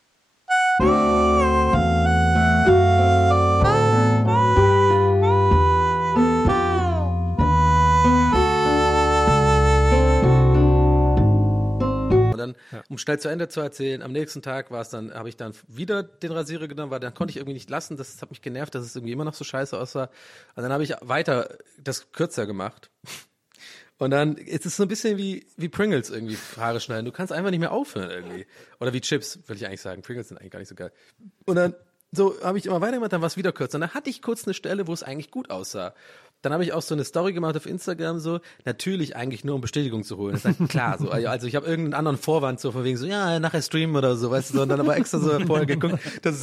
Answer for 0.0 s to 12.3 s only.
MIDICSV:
0, 0, Header, 1, 4, 480
1, 0, Start_track
1, 0, Tempo, 628931
1, 611, Time_signature, 12, 3, 24, 8
1, 9408, End_track
2, 0, Start_track
2, 0, Title_t, "Harmonica"
2, 0, Program_c, 0, 22
2, 384, Note_on_c, 0, 78, 97
2, 600, Note_off_c, 0, 78, 0
2, 614, Note_on_c, 0, 74, 94
2, 1102, Note_off_c, 0, 74, 0
2, 1102, Note_on_c, 0, 72, 94
2, 1339, Note_on_c, 0, 77, 80
2, 1351, Note_off_c, 0, 72, 0
2, 1578, Note_on_c, 0, 78, 92
2, 1590, Note_off_c, 0, 77, 0
2, 2059, Note_on_c, 0, 77, 87
2, 2070, Note_off_c, 0, 78, 0
2, 2537, Note_on_c, 0, 74, 87
2, 2548, Note_off_c, 0, 77, 0
2, 2771, Note_off_c, 0, 74, 0
2, 2782, Note_on_c, 0, 69, 90
2, 3223, Note_off_c, 0, 69, 0
2, 3267, Note_on_c, 0, 71, 93
2, 3945, Note_off_c, 0, 71, 0
2, 3990, Note_on_c, 0, 71, 84
2, 4703, Note_on_c, 0, 69, 70
2, 4715, Note_off_c, 0, 71, 0
2, 4934, Note_off_c, 0, 69, 0
2, 4951, Note_on_c, 0, 67, 66
2, 5387, Note_off_c, 0, 67, 0
2, 5643, Note_on_c, 0, 71, 107
2, 6365, Note_on_c, 0, 69, 113
2, 6376, Note_off_c, 0, 71, 0
2, 8288, Note_off_c, 0, 69, 0
2, 9408, End_track
3, 0, Start_track
3, 0, Title_t, "Steel-string acoustic guitar"
3, 0, Program_c, 1, 25
3, 611, Note_on_c, 1, 38, 73
3, 615, Note_on_c, 1, 50, 53
3, 619, Note_on_c, 1, 57, 59
3, 626, Note_on_c, 1, 60, 55
3, 629, Note_on_c, 1, 66, 64
3, 839, Note_off_c, 1, 60, 0
3, 849, Note_on_c, 1, 60, 46
3, 1042, Note_off_c, 1, 38, 0
3, 1311, Note_off_c, 1, 50, 0
3, 1320, Note_on_c, 1, 50, 58
3, 1755, Note_off_c, 1, 50, 0
3, 1786, Note_off_c, 1, 57, 0
3, 1795, Note_on_c, 1, 57, 57
3, 2024, Note_off_c, 1, 66, 0
3, 2024, Note_on_c, 1, 38, 67
3, 2033, Note_on_c, 1, 66, 60
3, 2267, Note_off_c, 1, 60, 0
3, 2276, Note_on_c, 1, 60, 51
3, 2466, Note_off_c, 1, 38, 0
3, 2748, Note_on_c, 1, 38, 61
3, 2989, Note_off_c, 1, 38, 0
3, 2992, Note_on_c, 1, 40, 54
3, 3238, Note_off_c, 1, 40, 0
3, 3244, Note_on_c, 1, 42, 54
3, 3449, Note_off_c, 1, 66, 0
3, 3450, Note_off_c, 1, 57, 0
3, 3451, Note_off_c, 1, 60, 0
3, 3475, Note_off_c, 1, 42, 0
3, 3478, Note_on_c, 1, 43, 66
3, 3485, Note_on_c, 1, 67, 69
3, 3740, Note_on_c, 1, 65, 52
3, 3913, Note_off_c, 1, 43, 0
3, 4213, Note_on_c, 1, 50, 59
3, 4640, Note_off_c, 1, 50, 0
3, 4697, Note_on_c, 1, 59, 50
3, 4926, Note_off_c, 1, 65, 0
3, 4935, Note_on_c, 1, 43, 61
3, 4936, Note_on_c, 1, 65, 57
3, 5162, Note_off_c, 1, 65, 0
3, 5171, Note_on_c, 1, 65, 55
3, 5362, Note_off_c, 1, 43, 0
3, 5649, Note_on_c, 1, 50, 66
3, 6079, Note_off_c, 1, 50, 0
3, 6128, Note_off_c, 1, 59, 0
3, 6137, Note_on_c, 1, 59, 54
3, 6336, Note_off_c, 1, 67, 0
3, 6339, Note_off_c, 1, 65, 0
3, 6342, Note_off_c, 1, 59, 0
3, 6368, Note_on_c, 1, 38, 71
3, 6375, Note_on_c, 1, 66, 60
3, 6601, Note_on_c, 1, 62, 52
3, 6799, Note_off_c, 1, 38, 0
3, 7566, Note_on_c, 1, 60, 57
3, 7803, Note_on_c, 1, 38, 65
3, 7808, Note_off_c, 1, 66, 0
3, 7811, Note_on_c, 1, 66, 60
3, 8044, Note_off_c, 1, 62, 0
3, 8047, Note_on_c, 1, 62, 57
3, 8238, Note_off_c, 1, 38, 0
3, 8526, Note_on_c, 1, 50, 64
3, 8961, Note_off_c, 1, 50, 0
3, 8998, Note_off_c, 1, 60, 0
3, 9007, Note_on_c, 1, 60, 57
3, 9221, Note_off_c, 1, 60, 0
3, 9224, Note_off_c, 1, 66, 0
3, 9236, Note_on_c, 1, 38, 69
3, 9246, Note_on_c, 1, 66, 64
3, 9408, Note_off_c, 1, 38, 0
3, 9408, Note_off_c, 1, 62, 0
3, 9408, Note_off_c, 1, 66, 0
3, 9408, End_track
4, 0, Start_track
4, 0, Title_t, "Upright bass"
4, 0, Program_c, 2, 32
4, 606, Note_on_c, 2, 38, 71
4, 1305, Note_off_c, 2, 38, 0
4, 1321, Note_on_c, 2, 40, 86
4, 2022, Note_off_c, 2, 40, 0
4, 2042, Note_on_c, 2, 42, 71
4, 2741, Note_off_c, 2, 42, 0
4, 2760, Note_on_c, 2, 45, 83
4, 3460, Note_off_c, 2, 45, 0
4, 3484, Note_on_c, 2, 43, 70
4, 4182, Note_off_c, 2, 43, 0
4, 4205, Note_on_c, 2, 40, 81
4, 4903, Note_off_c, 2, 40, 0
4, 4921, Note_on_c, 2, 41, 74
4, 5621, Note_off_c, 2, 41, 0
4, 5636, Note_on_c, 2, 39, 73
4, 6339, Note_off_c, 2, 39, 0
4, 6361, Note_on_c, 2, 38, 69
4, 7062, Note_off_c, 2, 38, 0
4, 7078, Note_on_c, 2, 37, 90
4, 7782, Note_off_c, 2, 37, 0
4, 7803, Note_on_c, 2, 36, 75
4, 8505, Note_off_c, 2, 36, 0
4, 8524, Note_on_c, 2, 32, 79
4, 9227, Note_off_c, 2, 32, 0
4, 9239, Note_on_c, 2, 33, 72
4, 9408, Note_off_c, 2, 33, 0
4, 9408, End_track
0, 0, End_of_file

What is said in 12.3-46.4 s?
Und dann, Ja. um schnell zu Ende zu erzählen, am nächsten Tag war es dann, habe ich dann wieder den Rasierer genommen, weil dann konnte ich irgendwie nicht lassen. Das hat mich genervt, dass es irgendwie immer noch so scheiße aussah. Und dann habe ich weiter das kürzer gemacht. Und dann, es ist so ein bisschen wie, wie Pringles irgendwie Haare schneiden. Du kannst einfach nicht mehr aufhören irgendwie. Oder wie Chips, will ich eigentlich sagen. Pringles sind eigentlich gar nicht so geil. Und dann, so habe ich immer weitergemacht, dann war es wieder kürzer. Und dann hatte ich kurz eine Stelle, wo es eigentlich gut aussah. Dann habe ich auch so eine Story gemacht auf Instagram, so, natürlich eigentlich nur um Bestätigung zu holen. Das ist halt klar, so, also ich habe irgendeinen anderen Vorwand, so von wegen so, ja, nachher streamen oder so, weißt du, und dann aber extra so vorher geguckt, dass